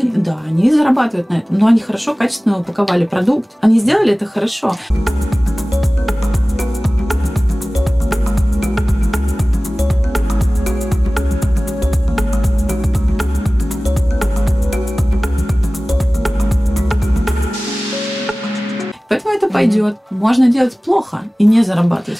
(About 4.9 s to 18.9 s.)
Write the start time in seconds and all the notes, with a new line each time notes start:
Already playing: C#4 D#4 F#4 A#4 C#5
4.96 low conga
5.06 C#2 C#4, cross-stick, djembe slap, djembe tone, shaker
5.21 high conga, shaker
5.32 C#2 B3 F#4 B4, kick, djembe tone, shaker
5.46 C#4, high conga, low conga, shaker
5.58 djembe tone, shaker
5.72 C#2 C#5, shaker
5.83 kick, djembe tone, shaker
5.97 B3
6.08 G#1, cross-stick, djembe slap, djembe tone, high conga, shaker
6.22 G#3, shaker
6.34 kick, djembe tone, shaker
6.48 C#2, shaker
6.59 F#4, djembe tone, djembe bass, shaker
6.75 shaker
6.84 C#2 G#3, kick, djembe tone, shaker
6.99 high conga, djembe bass
7.09 C#2 C#4, cross-stick, djembe tone, shaker
7.24 high conga, low conga, shaker
7.36 C#2 G#3 C#4 E4 A#4, kick, djembe tone, shaker
7.49 C#4, high conga, low conga, shaker
7.61 djembe tone, shaker
7.75 C#2 C#5, djembe bass, shaker
7.87 kick, djembe tone, shaker
8.00 A#3, low conga, shaker
8.11 G#1, cross-stick, djembe slap, high conga, djembe tone, shaker
8.26 G#3, shaker
8.37 kick, djembe tone, shaker
8.51 C#2, shaker
8.62 F#4, djembe tone, low conga, djembe bass, shaker
8.77 kick, cross-stick, shaker
8.88 G#1 G#3, kick, djembe tone, shaker
9.02 low conga, shaker
9.13 C#2 C#4, cross-stick, djembe slap, djembe tone, shaker
9.28 high conga, shaker
9.39 C#2 B3 C#4 G#4 C#5, kick, djembe tone, shaker
9.53 C#4, high conga, low conga, shaker
9.65 djembe tone, shaker
9.78 C#2 C#5, shaker
9.90 kick, djembe tone, shaker
10.04 B3
10.15 G#1, cross-stick, djembe slap, djembe tone, high conga, shaker
10.30 G#3, shaker
10.40 kick, djembe tone, shaker
10.55 C#2, shaker
10.66 F#4, djembe tone, djembe bass, shaker
10.81 shaker
10.91 C#2 G#3, kick, djembe tone, shaker
11.06 high conga, djembe bass
11.17 C#2 C#4, cross-stick, djembe tone, shaker
11.31 high conga, low conga, shaker
11.42 C#2 A#3 D#4 F#4, kick, djembe tone, shaker
11.56 C#4, high conga, low conga, shaker
11.67 djembe tone, shaker
11.82 C#2 C#5, djembe bass, shaker
11.93 kick, djembe tone, shaker
12.08 A#3, low conga
12.18 G#1, cross-stick, djembe slap, high conga, djembe tone, shaker
12.33 G#3, shaker
12.43 kick, djembe tone, shaker
12.58 C#2, shaker
12.69 F#4, djembe tone, low conga, djembe bass, shaker
12.84 kick, shaker
12.93 C#2 G#3, kick, djembe tone, shaker
13.08 low conga
13.19 C#2 C#4, cross-stick, djembe slap, djembe tone, shaker
13.35 high conga, shaker
13.45 C#2 B3 B4, kick, djembe tone, shaker
13.60 C#4, high conga, low conga, shaker
13.71 djembe tone, shaker
13.85 C#2 C#5, shaker
13.96 kick, djembe tone, shaker
14.11 B3
14.21 G#1, cross-stick, djembe slap, high conga, djembe tone, shaker
14.36 G#3, shaker
14.46 kick, djembe tone, shaker
14.61 C#2, shaker
14.73 F#4, djembe tone, djembe bass, shaker
14.87 shaker
14.98 C#2 G#3, kick, djembe tone, shaker
15.12 high conga, djembe bass
15.23 C#2 C#4, cross-stick, djembe tone, shaker
15.38 high conga, low conga, shaker
15.48 C#2 G#3 C#4 E4 F#4 A#4, kick, djembe tone, shaker
15.63 C#4, high conga, low conga, shaker
15.74 djembe tone, shaker
15.89 C#2 C#5, djembe bass, shaker
16.00 kick, djembe tone, shaker
16.14 A#3, low conga, shaker
16.25 G#1, cross-stick, djembe slap, high conga, djembe tone, shaker
16.40 G#3, shaker
16.51 kick, djembe tone, shaker
16.65 C#2, shaker
16.76 E4, djembe tone, high conga, low conga, djembe bass, shaker
16.90 G#3, kick, cross-stick, high conga, shaker
17.02 C#2 F#4, kick, djembe tone, shaker
17.16 A#3, low conga, shaker
17.27 C#2 G#4, cross-stick, djembe slap, djembe tone, shaker
17.41 high conga, shaker
17.53 B3 C#4 E4 G#4 C#5, downlifter, shaker
17.67 C#4, shaker
17.78 shaker
17.92 C#5, shaker
18.04 shaker
18.18 B3
18.29 cross-stick, shaker
18.43 G#3, shaker
18.55 shaker
18.69 shaker
18.79 F#4, shaker